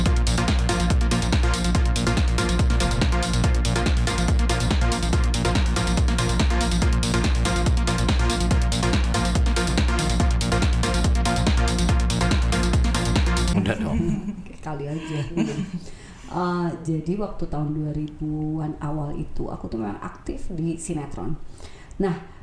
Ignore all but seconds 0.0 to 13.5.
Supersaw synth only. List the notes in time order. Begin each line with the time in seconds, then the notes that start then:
0.06 F3 A#3 F4
0.38 F3 A#3 F4
0.69 F3 A#3 F4
1.11 F3 A#3 F4
1.43 F3 A#3 F4
1.75 F3 A#3 F4
2.07 F3 A#3 F4
2.38 F3 A#3 F4
2.80 F3 A#3 F4
3.12 F3 A#3 F4
3.44 F3 A#3 F4
3.76 F3 A#3 F4
4.07 F3 A#3 F4
4.49 F3 A#3 F4
4.81 F3 A#3 F4
5.13 F3 A#3 F4
5.45 F3 A#3 F4
5.76 F3 A#3 F4
6.19 F3 A#3 F4
6.50 F3 A#3 F4
6.82 F3 A#3 F4
7.14 F3 A#3 F4
7.45 F3 A#3 F4
7.87 F3 A#3 F4
8.19 F3 A#3 F4
8.51 F3 A#3 F4
8.83 F3 A#3 F4
9.14 F3 A#3 F4
9.56 F3 A#3 F4
9.88 F3 A#3 F4
10.20 F3 A#3 F4
10.52 F3 A#3 F4
10.83 F3 A#3 F4
11.25 F3 A#3 F4
11.57 F3 A#3 F4
11.89 F3 A#3 F4
12.21 F3 A#3 F4
12.52 F3 A#3 F4
12.94 F3 A#3 F4
13.26 F3 A#3 F4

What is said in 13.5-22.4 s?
udah dong. Kali aja. Uh, jadi waktu tahun 2000-an awal itu aku tuh memang aktif di sinetron. Nah,